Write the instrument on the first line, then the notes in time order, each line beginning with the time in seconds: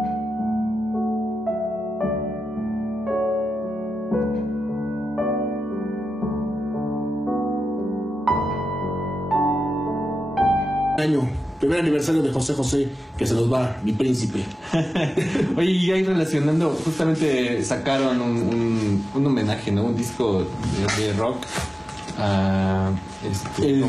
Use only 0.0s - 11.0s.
grand piano
Already playing: D2 F#5
0.39 A2
0.94 A3 F#4
1.47 F#3 E5
2.01 D2 D5
2.57 A2
3.07 A3 F#4 C#5
3.62 F#3
4.11 D2 B4
4.69 D3
5.18 B3 F#4 D5
5.71 G3
6.22 D2
6.74 D3
7.26 B3 F#4
7.78 G3
8.27 F#1 B5
8.82 F#2
9.31 D4 F#4 A5
9.86 A3
10.37 G1 G5
10.94 D4 E4